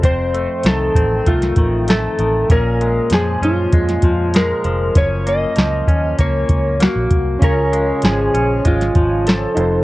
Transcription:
<<
  \new Staff \with { instrumentName = "Electric slide guitar" } { \time 4/4 \key des \major \tempo 4 = 98 c''4 a'4 f'4 a'4 | bes'4 aes'8 f'4. bes'4 | des''8 ees''4. des''4 ges'4 | bes'4 aes'4 f'4 a'4 | }
  \new Staff \with { instrumentName = "Synth keys" } { \time 4/4 \key des \major r1 | r1 | r1 | <des' f' des'' aes''>2.~ <des' f' des'' aes''>8 <ees' f' a' c''>8 | }
  \new Staff \with { instrumentName = "Clean electric guitar" } { \clef bass \time 4/4 \key des \major <f, c'>8 a8 ees8 c'8 a8 ees8 a8 ees8 | <bes, des'>8 aes8 f8 des'8 aes8 f8 aes8 f8 | <ges, des'>8 bes8 f8 des'8 bes4 bes4 | <des des'>8 aes8 f8 des'8 aes8 f4 f,8 | }
  \new Staff \with { instrumentName = "Fingered electric bass" } { \clef bass \time 4/4 \key des \major f,,4 c,8 a,,8 c,8 a,,4 a,,8 | bes,,4 f,8 ges,8 f,8 f,4 f,,8 | ges,,4 des,8 ees,8 des,8 des,8. bes,,16 c,8 | des,4 aes,,8 bes,,8 aes,,8 aes,,4 f,,8 | }
  \new DrumStaff \with { instrumentName = "Drums" } \drummode { \time 4/4 <hh bd>8 hh8 <hh sn>8 <hh bd>8 <hh bd>16 <hh sn>16 <hh bd>8 <hh sn>8 hh8 | <hh bd>8 hh8 <hh sn>8 hh8 <hh bd>16 <hh sn>16 <hh bd>8 <hh sn>8 hh8 | <hh bd>8 hh8 <hh sn>8 <hh bd>8 <hh bd>8 <hh bd>8 <hh sn>8 <hh bd>8 | <hh bd>8 hh8 <hh sn>8 hh8 <hh bd>16 <hh sn>16 <hh bd>8 <hh sn>8 hh8 | }
>>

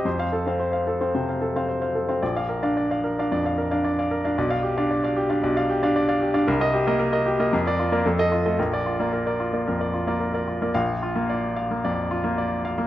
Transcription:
<<
  \new Staff \with { instrumentName = "Grand piano" } { \time 4/4 \key f \mixolydian \tempo 4 = 112 << { r16 f''16 r2. r8 | r16 f''16 r2. r8 | r16 f''16 r2. r8 | r16 ees''16 r4. r16 d''16 r8. ees''16 r8 |
r16 d''16 r2. r8 | f''8. r2. r16 | } \\ { c''16 c''16 a'16 <c'' f''>16 c''16 <c'' f''>16 a'16 <c'' f''>16 c''16 <c'' f''>16 a'16 <c'' f''>16 c''16 <c'' f''>16 a'16 <c'' f''>16 | d''16 d''16 bes'16 <d'' f''>16 d''16 <d'' f''>16 bes'16 <d'' f''>16 d''16 <d'' f''>16 bes'16 <d'' f''>16 d''16 <d'' f''>16 bes'16 <d'' f''>16 | d''16 d''16 g'16 <d'' f''>16 d''16 <d'' f''>16 g'16 <d'' f''>16 d''16 <d'' f''>16 g'16 <d'' f''>16 d''16 <d'' f''>16 g'16 <d'' f''>16 | bes'16 bes'16 g'16 <bes' ees''>16 bes'16 <bes' ees''>16 g'16 <bes' ees''>16 bes'16 bes'16 f'16 <bes' d''>16 a'16 a'16 f'16 <a' ees''>16 |
bes'16 bes'16 f'16 <bes' d''>16 bes'16 <bes' d''>16 f'16 <bes' d''>16 bes'16 <bes' d''>16 f'16 <bes' d''>16 bes'16 <bes' d''>16 f'16 <bes' d''>16 | r8 f'8 d''8 f''8 d''8 f'8 d''8 f''8 | } >> }
  \new Staff \with { instrumentName = "Grand piano" } { \time 4/4 \key f \mixolydian f,8. c'8 r8 c'16 c8 r16 c'8 r8 c'16 | bes,,8. d'8 r8 d'16 f,8 r16 d'8 r8 d'16 | b,,8. d'8 r8 d'16 b,,8. d'8 r8 d'16 | c,8. bes8 r8 bes16 f,8. bes16 f,8. a16 |
bes,,8. bes8 r8 bes16 f,8 r16 bes8 r8 bes16 | bes,,8. bes8 r8 bes16 f,8 r16 bes8 r8 bes16 | }
>>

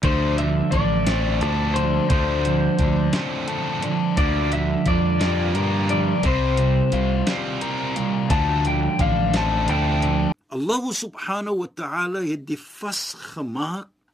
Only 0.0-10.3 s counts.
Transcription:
<<
  \new Staff \with { instrumentName = "Clean electric guitar" } { \time 6/8 \key d \minor \tempo 4. = 58 c''8 e''8 d''4. c''8 | c''2~ c''8 r8 | d''8 e''8 d''4. d''8 | c''2~ c''8 r8 |
a''8 g''8 f''8 a''8 g''4 | }
  \new Staff \with { instrumentName = "Overdriven electric guitar" } { \time 6/8 \key d \minor d4 d'8 c'8 a'8 d'8 | d4 d'8 c'8 a'8 d'8 | d4 d'8 g8 bes'8 d'8 | c4 f'8 g8 bes'8 f'8 |
d4 d'8 c'8 a'8 d'8 | }
  \new Staff \with { instrumentName = "Distorted electric guitar" } { \clef bass \time 6/8 \key d \minor <d f a>8 <d f>8 <d f>8 <d f a>4 <d f>8 | <d f a>8 <d f>8 <d f>8 <d f a>4 <d f>8 | <d f bes>8 <d f>8 <d f>8 <d f bes>4 <d f>8 | <c g c'>8 <c g>8 <c g>8 <c g c'>4 <c g>8 |
<d f a>8 <d f>8 <d f>8 <d f a>4 <d f>8 | }
  \new Staff \with { instrumentName = "Fingered electric bass" } { \clef bass \time 6/8 \key d \minor d,4 a,,4 d,4 | d,4 d,8 r4. | d,4 f,4 g,4 | c,4 c,8 r4. |
d,4 a,,4 d,4 | }
  \new DrumStaff \with { instrumentName = "Drums" } \drummode { \time 6/8 <hh bd>8 hh8 <hh bd>8 <hh sn>8 hh8 hh8 | <hh bd>8 hh8 <hh bd>8 <hh sn>8 hh8 hh8 | <hh bd>8 hh8 <hh bd>8 <hh sn>8 hh8 hh8 | <hh bd>8 hh8 hh8 <hh sn>8 hh8 hh8 |
<hh bd>8 hh8 <hh bd>8 <hh sn>8 hh8 hh8 | }
>>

